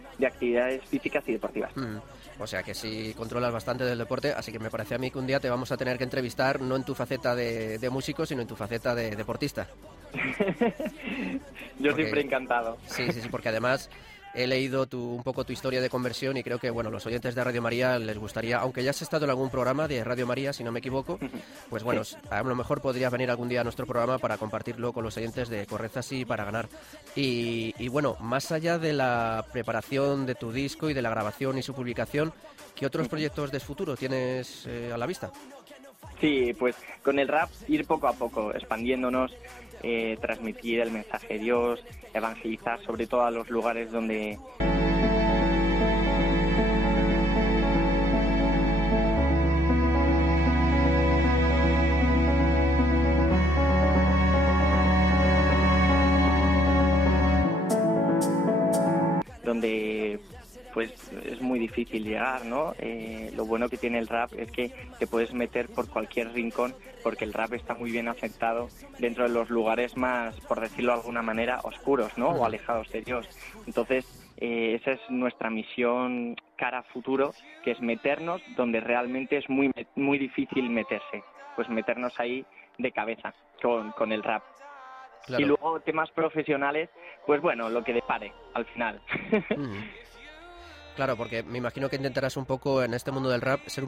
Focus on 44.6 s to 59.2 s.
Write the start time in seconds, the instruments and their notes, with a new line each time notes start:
Already playing: sub bass F#1, grand piano E3 A3 C#4, string quartet F#3 E4 A4
44.64 grand piano E3
44.77 grand piano E3
45.03 grand piano A3
45.16 grand piano E3
45.29 grand piano C#4
45.42 grand piano E3
45.55 grand piano E3
45.80 grand piano A3
45.94 grand piano E3
46.06 grand piano C#4
46.19 grand piano E3
46.32 grand piano E3
46.58 grand piano A3
46.71 grand piano E3
46.84 grand piano C#4
46.97 grand piano E3
47.11 grand piano E3
47.36 grand piano A3
47.49 grand piano E3
47.62 grand piano C#4
47.75 grand piano E3
47.87 grand piano E3
48.13 grand piano A3
48.27 grand piano E3
48.40 grand piano C#4
48.52 grand piano E3
48.66 grand piano E3
48.92 grand piano A3
49.05 grand piano E3
49.17 sub bass C#2, string quartet C#3 B3 E4, grand piano C#4
49.30 grand piano E3
49.43 grand piano E3
49.69 grand piano B3
49.82 grand piano E3
49.95 grand piano C#4
50.08 grand piano E3
50.20 grand piano E3
50.46 grand piano B3
50.59 grand piano E3
50.72 grand piano C#4
50.85 grand piano E3
50.98 grand piano E3
51.24 grand piano B3
51.37 grand piano E3
51.50 grand piano C#4
51.63 grand piano E3
51.76 grand piano E3
52.01 grand piano B3
52.14 grand piano E3
52.28 grand piano C#4
52.40 grand piano E3
52.53 grand piano E3
52.79 grand piano B3
52.92 grand piano E3
53.05 grand piano C#4
53.18 grand piano E3
53.30 sub bass D2, string quartet D3 F#4 C#5, grand piano F#3
53.57 grand piano C#4
53.69 grand piano F#3
53.82 grand piano D4
53.95 grand piano F#3
54.08 grand piano F#3
54.34 grand piano C#4
54.47 grand piano F#3
54.60 grand piano D4
54.72 grand piano F#3
54.85 grand piano F#3
55.11 grand piano C#4
55.24 grand piano F#3
55.37 grand piano D4
55.50 grand piano F#3
55.63 grand piano F#3
55.89 grand piano C#4
56.02 grand piano F#3
56.15 grand piano D4
56.27 grand piano F#3
56.41 grand piano F#3
56.66 grand piano C#4
56.80 grand piano F#3
56.93 grand piano D4
57.06 grand piano F#3
57.19 grand piano F#3
57.44 sub bass F#1, grand piano E3, string quartet F#3 E4 A4
57.70 grand piano A3, shaker
57.83 grand piano E3
57.96 grand piano C#4
58.09 grand piano E3
58.22 grand piano E3, shaker
58.47 grand piano A3
58.61 grand piano E3
58.73 grand piano C#4, shaker
58.87 grand piano E3
59.00 grand piano E3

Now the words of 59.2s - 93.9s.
donde pues es muy difícil llegar, ¿no? Eh, lo bueno que tiene el rap es que te puedes meter por cualquier rincón porque el rap está muy bien aceptado dentro de los lugares más, por decirlo de alguna manera, oscuros, ¿no? O alejados de Dios. Entonces, eh, esa es nuestra misión cara a futuro, que es meternos donde realmente es muy, muy difícil meterse. Pues meternos ahí de cabeza con, con el rap. Y luego temas profesionales, pues bueno, lo que depare al final. Claro, porque me imagino que intentarás un poco en este mundo del rap ser un